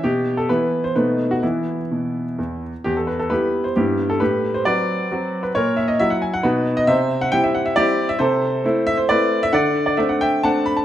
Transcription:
<<
  \new Staff \with { instrumentName = "Grand piano" } { \time 3/4 \key e \minor \tempo 4 = 134 g'8. a'16 b'8. c''16 b'8. fis'16 | e'2~ e'8 r8 | g'16 a'16 b'16 a'16 <g' b'>8. c''16 <e' g'>8. a'16 | <g' b'>8. c''16 <b' d''>4.~ <b' d''>16 b'16 |
<ais' cis''>8 e''16 dis''16 e''16 fis''16 gis''16 fis''16 <fis' b'>8. dis''16 | <c'' e''>8. fis''16 g''16 e''16 fis''16 e''16 <g' d''>8. e''16 | \key a \dorian <a' c''>4. e''16 c''16 <b' d''>8. e''16 | <d'' fis''>8. d''16 e''16 fis''16 <e'' g''>8 <fis'' a''>8 b''16 a''16 | }
  \new Staff \with { instrumentName = "Grand piano" } { \time 3/4 \key e \minor b,4 <e b e'>4 <b, a b dis'>4 | <e b>4 b,4 e,4 | e,4 <g b e'>4 <g, g b>4 | a,4 <fis c' fis'>4 <fis c' fis'>4 |
ais,4 <fis e' fis'>4 <b, b dis'>4 | c4 <g c' e'>4 <g c' e'>4 | \key a \dorian c4 <a c' e'>4 <a c' e'>4 | d4 <a c' d'>4 <a c' d'>4 | }
>>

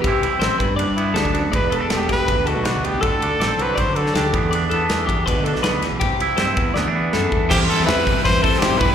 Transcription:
<<
  \new Staff \with { instrumentName = "Clean electric guitar" } { \time 4/4 \key c \lydian \tempo 4 = 161 g'4 c''8 b'8 d''4 a'4 | d''8 a'4 g'8 b'8 a'8 b'4 | a'4 d''8 c''8 d''4 a'4 | d''8 a'4 g'8 b'8 a'8 b'4 |
g'4 c''8 b'8 d''4 a'4 | c''4 e''4 b'8 c''4 b'8 | }
  \new Staff \with { instrumentName = "Trumpet" } { \time 4/4 \key c \lydian r2 r8 e'8 d'8 d'8 | b'8 a'8 g'8 b'4 fis'4 g'8 | a'4. b'8 c''8 a'8 g'8. r16 | r1 |
r1 | g'8 a'8 b'4 c''8 a'8 g'8 b'8 | }
  \new Staff \with { instrumentName = "Overdriven electric guitar" } { \time 4/4 \key c \lydian r1 | r1 | r1 | r1 |
r1 | <e g c' e'>8 <g c' e'>8 <e g c' e'>8 <g c' e'>4 <g c' e'>8 <e g c' e'>8 <e g b e'>8 | }
  \new Staff \with { instrumentName = "Clean electric guitar" } { \time 4/4 \key c \lydian << { <e c' e'>8 e'8 c'8 r8 d'8 b4. | r8 b16 d'16 b2 d'8 b8 | r8 d'8 c'2 d'8 <e b d'>8 | d'8 b2 d'8 b8 r8 |
r8 e'8 c'8 r8 b16 d'16 b4. | r1 | } \\ { c4. g,4. g,8 fis,8 | e,4. e4 b,4. | d4. fis4 d4 e,8~ | e,4 e4 b,4. e,8 |
c4. e,4. e4~ | e1 | } >> }
  \new Staff \with { instrumentName = "Fingered electric bass" } { \clef bass \time 4/4 \key c \lydian c,16 r16 c,16 r16 a,,16 r16 g,,8 fis,,16 g,8. d,4 | e,,8 e,,16 r16 e,,8 e,,8 d,16 d,8 b,,8 d,16 r16 c,16 | d,16 r16 d,16 r16 a,,16 r16 c,8 c,16 d8. d,8 e,8~ | e,8 e,16 r16 e,8 e,8 d,16 d8 b,,8 d,16 r16 b,,16 |
c,16 r16 c,16 r16 g,16 r16 e,8 d,16 e8. fis,8 e,8 | e,8 r16 e,16 e,16 r16 b,,16 r16 e,8 r8 g,16 b,,16 e,8 | }
  \new DrumStaff \with { instrumentName = "Drums" } \drummode { \time 4/4 <bd cymr>8 cymr8 <cymr sn>8 <bd cymr>8 cymr8 cymr8 <cymr sn>16 bd16 cymr8 | <bd cymr>8 cymr8 <cymr sn>8 <bd cymr>8 <bd cymr>8 cymr8 <cymr sn>8 cymr8 | <bd cymr>8 cymr8 <cymr sn>8 cymr8 <bd cymr>8 cymr16 sn16 <cymr sn>8 <bd cymr>8 | cymr8 cymr8 <cymr sn>8 <bd cymr>8 <bd cymr>8 cymr16 sn16 <cymr sn>8 <cymr sn>8 |
<bd cymr>8 cymr8 <cymr sn>8 <bd cymr>8 sn4 sn8 bd8 | <cymc bd>8 hho8 <hho sn>8 <hho bd>8 <hho bd>8 <hho bd>16 sn16 <hho sn>8 <hho bd>8 | }
>>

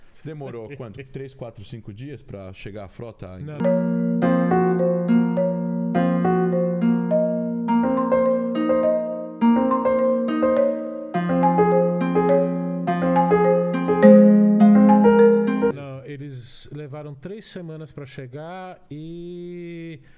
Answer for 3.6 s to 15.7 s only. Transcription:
<<
  \new Staff \with { instrumentName = "Marimba" } { \time 3/4 \key ees \mixolydian \tempo 4 = 104 des''16 r8. f''16 r8. c''16 r8. | des''16 r8. f''16 r8. c''16 r8. | ees''16 r8. bes''16 r16 c'''16 r16 c''16 r8. | ees''16 r8. bes''16 r16 c'''16 r16 c''16 r8. |
des''16 r8. f''16 r16 aes''16 r16 c''16 r8. | des''16 r8. f''16 r16 aes''16 r16 c''16 r8. | c''16 r8. f''16 r16 aes''16 r16 bes'16 r8. | }
  \new Staff \with { instrumentName = "Grand piano" } { \time 3/4 \key ees \mixolydian r4 c'16 r16 ges'16 r4 r16 | r4 c'16 r16 ges'16 r4 r16 | r4 r16 c'16 r16 c''16 r8. c''16 | r4 r16 c'16 r16 c''16 r8. c''16 |
r4 r16 c'16 r16 aes'16 r8. aes'16 | r4 r16 c'16 r16 aes'16 r8. aes'16 | r4 r16 c'16 r16 bes'16 r8. bes'16 | }
  \new Staff \with { instrumentName = "Harp" } { \time 3/4 \key ees \mixolydian <f bes>4 f4. bes8~ | bes4 f4. bes8~ | bes4 bes4. ees'8~ | ees'4 bes4. ees'8 |
r4 f4. c'8~ | c'4 f4. c'8 | aes4 aes4. c'8 | }
>>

